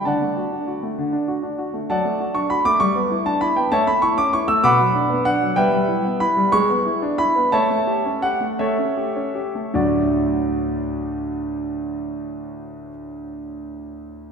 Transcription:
\new Staff \with { instrumentName = "Grand piano" } { \time 6/8 \key d \major \tempo 4. = 62 << { <d'' fis'' a''>2 r4 | <d'' fis'' a''>8. cis'''16 b''16 d'''16 cis'''8. a''16 b''16 g''16 | <cis'' e'' a''>16 b''16 cis'''16 d'''16 cis'''16 e'''16 <fis'' b'' d'''>4 fis''8 | <b' e'' g''>4 b''8 cis'''4 b''8 |
<cis'' e'' a''>4 fis''8 <a' cis'' e''>4. | <d, a, fis a d' fis' d''>2.~ | <d, a, fis a d' fis' d''>2. | } \\ { d16 a16 fis'16 d'16 fis'16 a16 d16 d'16 fis'16 d'16 fis'16 a16 | fis16 a16 fis'16 d'16 fis'16 a16 g16 b16 e'16 d'16 e'16 b16 | a16 a16 e'16 cis'16 e'16 a16 b,16 fis16 d'16 b16 d'16 fis16 | g16 g16 e'16 b16 e'16 g16 gis16 b16 e'16 d'16 e'16 b16 |
a16 a16 g'16 cis'16 g'16 a16 a16 cis'16 g'16 cis'16 g'16 a16 | r2. | r2. | } >> }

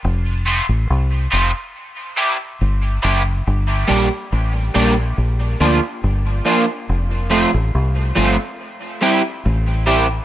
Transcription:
<<
  \new Staff \with { instrumentName = "Clean electric guitar" } { \time 4/4 \key f \major \tempo 4 = 70 r8 <f a c' f'>8 r8 <f a c' f'>8 r8 <g c' e' g'>8 r8 <g c' e' g'>8 | r8 <g bes d' g'>8 r8 <g bes d' g'>8 r8 <f bes d' f'>8 r8 <f bes d' f'>8 | r8 <f a c' f'>8 r8 <f a c' f'>8 r8 <g c' e' g'>8 r8 <g c' e' g'>8 | }
  \new Staff \with { instrumentName = "Fingered electric bass" } { \clef bass \time 4/4 \key f \major f,,8. a,,16 c,8 f,,16 r4 r16 g,,8 fis,,8 | g,,8 bes,,16 r16 a,,8 bes,,8 bes,,8 d,16 r16 g,,8 r8 | f,,8. a,,16 c,8 g,,16 r4 r16 a,,4 | }
>>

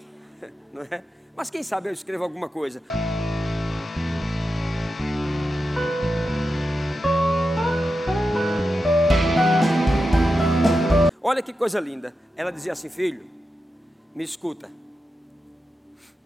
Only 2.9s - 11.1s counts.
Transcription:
<<
  \new Staff \with { instrumentName = "Clean electric guitar" } { \time 4/4 \key e \dorian \tempo 4 = 117 e''4. r2 r8 | r4. b'2~ b'8 | cis''4 b'4 gis'8 b'4 d''8 | e''8 fis''8 g''4 g''8 e''8 e''8 d''8 | }
  \new Staff \with { instrumentName = "Overdriven electric guitar" } { \time 4/4 \key e \dorian r1 | r1 | r1 | <e g b e'>1 | }
  \new Staff \with { instrumentName = "Distorted electric guitar" } { \clef bass \time 4/4 \key e \dorian a,8 e8 a8 e8 a8 e'8 cis'8 a8 | d8 f8 a8 f8 a8 e'8 d'8 a8 | e,8 e8 gis8 e8 gis8 e'8 b8 gis8 | e,8 e'8 b8 g8 e'8 b8 g8 e8 | }
  \new Staff \with { instrumentName = "Fingered electric bass" } { \clef bass \time 4/4 \key e \dorian a,,2 e,8 a,,4. | d,2 a,,8 d,4. | e,2 b,,8 gis,8 fis,8 e,8 | e,8 e4 cis,16 r16 e,4. e,8 | }
  \new DrumStaff \with { instrumentName = "Drums" } \drummode { \time 4/4 r4 r4 r4 r4 | r4 r4 r4 r4 | r4 r4 r4 r4 | <cymc bd>8 hho8 <hho sn>8 <hho bd>8 <hho bd>8 hho8 <hho sn>8 <hho bd>16 sn16 | }
>>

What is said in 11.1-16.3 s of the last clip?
Olha que coisa linda. Ela dizia assim: Filho, me escuta.